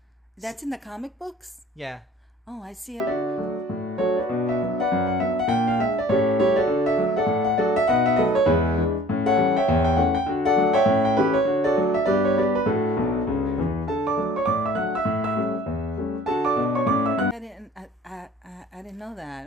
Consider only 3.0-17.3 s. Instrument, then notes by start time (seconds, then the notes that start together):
grand piano
3.07 D3 F#4 D5
3.38 F#3 A3 D4
3.69 A2
3.98 F#3 A3 D4 F#4 A4 C#5
4.17 F#4 B4 D5
4.29 B2 D4
4.49 E5
4.62 F#3 B3 D4
4.80 B4 D5 F#5
4.92 F#2
5.07 F#5
5.20 F#3 B3 D4 E5
5.39 F#5
5.48 A#2 D4 G5
5.67 F5
5.79 G#3 D4 E5
5.99 D5
6.09 A2 C#4 G4 A4 C#5
6.39 G3 A3 E4 G4 A4 C#5
6.56 F#4 A4 D5
6.67 D3 F#4
6.86 E5
6.98 F#3 A3 D4
7.16 A4 D5 F#5
7.26 A2
7.44 F#5
7.57 F#3 A3 D4 F#4 A4 D5
7.76 E5
7.88 B2 D#4 B4 D#5 F#5
8.06 E5
8.16 F#3 A3 D#4 A4 B4 D#5
8.35 C#5
8.46 E2 G#3 E4 G#4 B4
8.77 E3 G#3 D4
9.09 A2 C#4
9.26 A4 C#5 F#5
9.36 E3 G3 C#4
9.57 C#5 E5 G5
9.68 E2
9.85 G5
9.96 E3 A3 C#4 F#5
10.15 G5
10.26 D3 F#4
10.45 A4 D5 F#5
10.56 F#3 A3 D4
10.73 C#5 E5 G5
10.86 A2 C#4
11.05 G5
11.17 E3 A3 C#4 E4 G4 B4
11.34 C#5
11.45 D3 F#4
11.64 F#4 A4 D5
11.77 F#3 A3 D4
11.94 E5
12.06 G2 B3 G4 B4 D5
12.25 C#5
12.38 G3 B3 D4 G4 B4 D5
12.55 B4
12.66 A2 D4 F#4 A4
12.97 B1 B2
13.27 C#2 C#3
13.58 E2 E3
13.87 D3 A4 A5
14.07 D5 D6
14.17 F#3 A3 D4
14.36 C#5 C#6
14.46 A2 D5 D6
14.66 E5 E6
14.75 F#3 A3 D4 F#5 F#6
14.95 E5 E6
15.05 A2
15.24 E5 E6
15.37 G3 A3 C#4
15.66 E2
15.97 G3 A3 C#4
16.26 D3 F#4 A4 A5
16.45 D5 D6
16.56 B2 D4
16.75 C#5 C#6
16.86 A2 C#4 D5 D6
17.06 E5 E6
17.17 G2 B3 F#5 F#6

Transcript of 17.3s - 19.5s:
I didn't. I I I, I didn't know that.